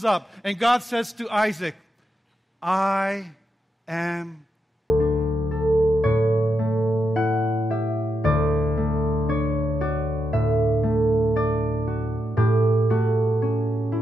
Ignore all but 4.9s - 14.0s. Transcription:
Already playing: D2 F#3 A4
5.00 D4
5.51 A4
6.04 A2 C#5
6.59 A3
7.16 E4 F#5
7.70 G4 E5
8.24 D2 D5
8.77 A3
9.29 D4 C#5
9.81 F#4 D5
10.33 A2 E5
10.83 A3
11.36 D4 D5
11.87 F#4
12.37 A2 G4
12.90 A3 F#4
13.42 C#4
13.92 E4

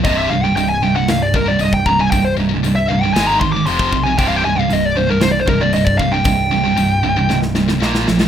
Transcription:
0.04 C1 C2 G2 C3 D#5, kick, open hi-hat
0.18 E5
0.30 C1 C2 G2 F5
0.44 C2 G2 G5
0.56 C1 C2 G2 G5, open hi-hat
0.69 G#5
0.82 C1 C2 G2 G5
0.96 C2 G2 F#5
1.08 C1 C2 G2 F5, snare, open hi-hat
1.22 D5
1.34 C1 C2 G2 A#4, kick
1.46 C2 G2 D5
1.59 C1 C2 G2 D#5, open hi-hat
1.63 C2 G2
1.73 G5, kick
1.86 C2 G2 A#5, kick
1.99 C2 G2 G#5
2.11 C1 C2 G2 G5, kick, open hi-hat
2.25 C5
2.37 C1 C2 G2
2.41 C2
2.49 C2 G2
2.54 C2 G2
2.63 C1 C2 G2, open hi-hat
2.75 E5
2.88 C1 C2 G2 F5
3.01 C2 G2 G5
3.14 G#1 G#2 D#3 G#3 G#5, snare, open hi-hat
3.27 A#5
3.40 G#2 D#3 C6, kick
3.52 D6
3.56 G#2 D#3
3.66 F1 F2 C3 F3 C6, open hi-hat
3.79 kick
3.92 B1 F2 C3, kick
4.04 F2 C3 G#5
4.18 C1 C2 G2 C3 G5, kick, open hi-hat
4.28 F5
4.36 G5
4.45 C1 C2 G2 G#5
4.56 C2 G2 F5
4.60 C2
4.70 C1 C2 G2 D#5, open hi-hat
4.85 D5
4.97 C1 C2 G2 C5
5.10 C2 G2 A#4
5.21 C1 C2 G2 C5, snare, open hi-hat
5.32 D5
5.39 C5
5.48 C1 C2 G2 A#4, kick
5.61 C2 G2 D5
5.73 C1 C2 G2 D#5, open hi-hat
5.86 D5, kick
5.98 C2 G2 F5, kick
6.12 C2 G2 G5
6.25 C1 C2 G2, kick, open hi-hat
6.51 C1 C2 G2
6.65 C2 G2
6.77 C1 C2 G2, open hi-hat
7.03 C1 C2 G2
7.16 C2 G2
7.29 C1 C2 G2, snare
7.42 snare
7.55 C2 G2, snare
7.68 C2 G2, snare
7.80 A#1 A#2 F3 A#3, snare
7.95 snare
8.08 A#1 A#2 F3, snare
8.20 A#2 F3, snare

